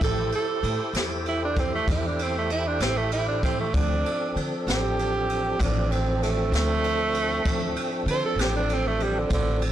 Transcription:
0.01 0.30 A1 medium
0.01 3.70 E4 medium
0.01 3.71 G4 medium
0.01 3.71 A4 medium
0.01 0.33 A4 medium
0.01 3.71 C5 medium
0.01 kick loud
0.01 ride medium
0.32 0.94 A4 medium
0.32 ride medium
0.63 0.78 A2 medium
0.63 ride medium
0.93 1.83 E2 medium
0.93 snare loud
0.93 ride medium
1.26 1.42 E4 medium
1.26 ride medium
1.45 1.61 D4 loud
1.56 1.73 C4 medium
1.56 kick medium
1.56 ride medium
1.75 1.88 A3 medium
1.88 2.77 E2 loud
1.88 kick medium
1.88 ride medium
1.92 2.08 E4 medium
2.07 2.24 D4 medium
2.19 2.35 C4 loud
2.19 ride medium
2.38 2.51 A3 medium
2.50 2.69 E4 loud
2.50 ride medium
2.68 2.84 D4 medium
2.80 3.70 A1 loud
2.80 2.99 C4 loud
2.80 snare loud
2.80 ride medium
2.97 3.12 A3 medium
3.11 3.27 E4 loud
3.11 ride medium
3.28 3.43 D4 medium
3.43 3.58 C4 medium
3.43 kick medium
3.43 ride medium
3.60 3.76 A3 medium
3.74 4.03 D2 loud
3.74 7.42 F3 medium
3.74 7.43 C4 medium
3.74 4.35 D4 loud
3.74 7.43 D4 medium
3.74 7.42 A4 medium
3.74 kick loud
3.74 ride medium
4.06 ride medium
4.36 4.50 D3 medium
4.36 ride medium
4.67 5.56 A1 medium
4.67 5.63 G4 medium
4.67 snare loud
4.67 ride medium
4.99 ride medium
5.29 ride medium
5.59 6.49 A1 loud
5.59 5.93 D4 medium
5.59 kick medium
5.59 ride medium
5.91 6.24 C4 loud
5.91 ride medium
6.23 6.53 A3 medium
6.23 snare soft
6.23 ride medium
6.52 7.41 D2 loud
6.52 7.74 A3 loud
6.52 snare loud
6.52 ride medium
6.84 ride medium
7.14 ride medium
7.45 7.74 D2 medium
7.45 9.71 F3 medium
7.45 9.71 C4 medium
7.45 9.71 D4 medium
7.45 9.71 A4 medium
7.45 kick loud
7.45 ride medium
7.76 ride medium
8.06 8.21 D3 medium
8.06 ride medium
8.11 8.24 C5 loud
8.26 8.42 A4 loud
8.36 9.26 A1 medium
8.36 ride medium
8.41 8.54 G4 medium
8.41 snare loud
8.56 8.75 D4 loud
8.69 ride medium
8.73 8.89 C4 loud
8.87 9.04 A3 medium
9.00 9.20 G3 loud
9.00 ride medium
9.19 9.32 D3 medium
9.30 9.71 A1 loud
9.30 9.63 D3 loud
9.30 kick medium
9.30 ride medium
9.62 ride medium

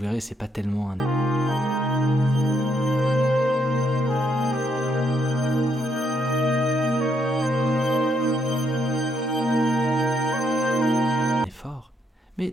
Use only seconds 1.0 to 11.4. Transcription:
1.00 11.22 C3 medium
1.00 2.35 G#3 medium
1.00 2.34 D#4 medium
1.00 11.44 A#4 medium
1.00 2.35 D#5 medium
1.00 11.44 G5 medium
1.00 11.44 G6 medium
1.05 1.50 F4 medium
1.49 2.13 D#4 medium
2.35 11.44 A#3 medium
2.35 4.09 C5 loud
3.19 11.44 D#4 medium
3.27 11.44 D#5 medium
4.08 4.53 G#4 medium
4.52 5.36 G4 medium
5.78 7.02 D#5 loud
7.01 7.44 C#5 medium
7.42 8.70 C5 loud
9.14 10.34 A#4 medium
9.53 11.44 F4 medium
10.33 10.40 C#5 medium
10.38 10.83 C5 loud
10.82 11.44 A#4 loud

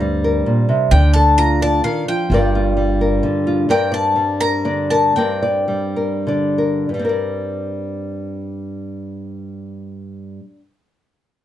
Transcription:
0.00 0.41 D2 medium
0.00 0.45 G2 medium
0.00 0.92 G3 medium
0.00 0.92 C4 medium
0.00 0.92 D5 medium
0.00 0.19 A#5 medium
0.24 0.90 A#4 medium
0.46 0.68 A#2 medium
0.69 0.91 C3 medium
0.91 1.80 D2 medium
0.91 1.84 D3 medium
0.91 1.62 D5 medium
0.91 1.13 G5 loud
1.13 2.28 A4 medium
1.13 1.37 A5 medium
1.38 2.28 F4 medium
1.38 1.61 A#5 loud
1.62 2.34 D5 medium
1.62 1.84 A5 loud
1.84 2.07 D#3 medium
1.84 2.08 F5 medium
2.08 2.31 F3 medium
2.08 3.43 G5 medium
2.30 3.19 G1 medium
2.30 3.68 G2 medium
2.30 2.76 G3 medium
2.30 2.54 F4 medium
2.30 3.00 A#4 medium
2.34 3.69 D5 medium
2.55 3.46 F4 medium
2.77 4.14 G3 medium
3.01 3.67 A#4 soft
3.23 3.69 D3 medium
3.47 3.67 F4 medium
3.69 5.15 G2 medium
3.69 5.15 C4 medium
3.69 4.40 A#4 medium
3.69 3.91 D5 medium
3.69 3.93 G5 medium
3.92 4.65 D5 medium
3.92 4.37 A5 medium
4.16 5.67 G3 medium
4.41 4.90 A#4 soft
4.41 4.90 A#5 loud
4.65 5.15 D3 medium
4.65 5.18 D5 medium
4.90 5.17 A#4 soft
4.90 5.16 A5 medium
5.16 6.88 G2 medium
5.16 6.89 C4 medium
5.16 5.95 A#4 medium
5.16 5.41 D5 medium
5.16 6.22 G5 medium
5.42 6.26 D5 medium
5.68 6.93 G3 medium
5.96 6.56 A#4 soft
6.27 6.89 D3 soft
6.27 6.86 D5 soft
6.58 6.85 A#4 soft
6.89 10.39 G2 soft
6.94 10.44 G3 soft
6.99 10.49 C4 soft
7.05 10.55 A#4 soft
7.09 10.59 D5 soft

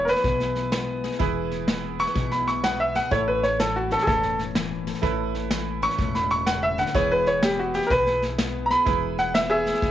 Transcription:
0.00 0.11 E1 medium
0.00 1.19 E3 medium
0.00 0.71 B3 medium
0.00 1.16 E4 medium
0.00 1.16 G#4 medium
0.00 1.17 B4 medium
0.05 2.00 E4 medium
0.05 0.09 A#4 medium
0.05 snare soft
0.09 1.48 B4 loud
0.16 snare soft
0.24 1.07 B1 medium
0.24 1.20 B2 medium
0.24 kick loud
0.24 snare soft
0.40 snare soft
0.55 snare soft
0.72 1.18 B3 medium
0.72 snare loud
0.72 hi-hat pedal medium
1.04 1.18 G#4 medium
1.04 snare soft
1.12 snare soft
1.19 2.03 E1 medium
1.19 3.59 E3 medium
1.19 3.07 E4 medium
1.19 3.07 G#4 medium
1.19 3.08 B4 medium
1.19 kick loud
1.19 snare soft
1.51 snare soft
1.68 2.62 B3 medium
1.68 snare loud
1.68 hi-hat pedal medium
1.99 5.50 E4 medium
1.99 2.31 C#6 loud
1.99 snare soft
2.07 snare soft
2.15 2.98 B1 medium
2.15 3.11 B2 medium
2.15 kick loud
2.15 snare soft
2.31 2.47 B5 medium
2.31 snare soft
2.47 2.63 C#6 medium
2.47 snare soft
2.64 3.09 B3 medium
2.64 2.79 F#5 medium
2.64 snare loud
2.64 hi-hat pedal medium
2.80 2.95 E5 medium
2.95 3.10 G#4 medium
2.95 3.11 F#5 medium
2.95 snare soft
3.11 3.94 A1 medium
3.11 4.07 A2 medium
3.11 4.99 E4 medium
3.11 4.99 A4 medium
3.11 3.27 C#5 medium
3.11 5.00 C#5 medium
3.11 kick loud
3.11 snare soft
3.28 3.43 B4 medium
3.43 3.59 C#5 medium
3.43 snare soft
3.60 4.55 E3 medium
3.60 3.75 A4 medium
3.60 snare loud
3.60 hi-hat pedal medium
3.76 3.91 F#4 medium
3.91 5.01 C#4 medium
3.91 4.06 A4 medium
3.91 snare soft
3.99 4.07 G#4 medium
3.99 snare soft
4.07 4.90 E1 medium
4.07 5.01 A2 medium
4.07 4.38 A4 medium
4.07 kick loud
4.07 snare soft
4.23 snare soft
4.39 snare soft
4.55 5.51 E3 medium
4.55 snare loud
4.55 hi-hat pedal medium
4.87 5.01 A4 medium
4.87 snare soft
4.95 snare soft
5.02 5.86 A1 medium
5.02 5.97 A2 medium
5.02 6.90 E4 medium
5.02 6.90 A4 medium
5.02 6.91 B4 medium
5.02 kick loud
5.02 snare soft
5.35 snare soft
5.51 6.95 E3 medium
5.51 snare loud
5.51 hi-hat pedal medium
5.82 6.93 C#4 medium
5.82 6.14 C#6 loud
5.82 snare soft
5.90 snare soft
5.98 6.82 E1 medium
5.98 6.92 A2 medium
5.98 kick medium
5.98 snare soft
6.15 6.30 B5 medium
6.15 snare soft
6.30 6.46 C#6 medium
6.30 snare soft
6.46 6.78 C#3 medium
6.46 6.62 F#5 medium
6.46 snare loud
6.46 hi-hat pedal medium
6.63 6.78 E5 loud
6.78 6.95 D3 medium
6.78 6.94 F#5 medium
6.78 snare soft
6.87 snare soft
6.94 7.77 E1 medium
6.94 8.86 E3 medium
6.94 7.42 B3 medium
6.94 8.82 E4 medium
6.94 7.74 E4 medium
6.94 8.82 G#4 medium
6.94 8.70 G#4 medium
6.94 8.82 B4 medium
6.94 7.10 C#5 medium
6.94 kick loud
6.94 snare soft
7.12 7.27 B4 medium
7.26 7.42 C#5 medium
7.26 snare soft
7.43 8.38 B3 medium
7.43 7.59 G4 medium
7.43 snare loud
7.43 hi-hat pedal medium
7.59 7.75 F#4 medium
7.74 9.67 E4 medium
7.74 7.90 G4 medium
7.74 snare soft
7.82 snare soft
7.87 8.73 B1 medium
7.87 7.90 A#4 medium
7.87 kick loud
7.87 snare soft
7.91 8.86 B2 medium
7.91 8.21 B4 loud
8.06 snare soft
8.22 snare soft
8.38 8.85 B3 medium
8.38 snare loud
8.38 hi-hat pedal medium
8.66 8.70 A#5 medium
8.70 8.85 G#4 medium
8.70 9.17 B5 loud
8.70 snare soft
8.85 9.69 E1 medium
8.85 9.91 E3 medium
8.85 9.91 E4 medium
8.85 9.91 G#4 medium
8.85 9.91 B4 medium
8.85 kick loud
8.85 snare soft
9.18 9.34 F#5 medium
9.18 snare soft
9.34 9.91 B3 medium
9.34 9.49 E5 loud
9.34 snare loud
9.34 hi-hat pedal medium
9.50 9.91 G#4 medium
9.50 9.91 E5 loud
9.66 9.91 E4 medium
9.66 snare soft
9.75 snare soft
9.82 9.91 B1 medium
9.82 9.91 B2 medium
9.82 kick loud
9.82 snare soft

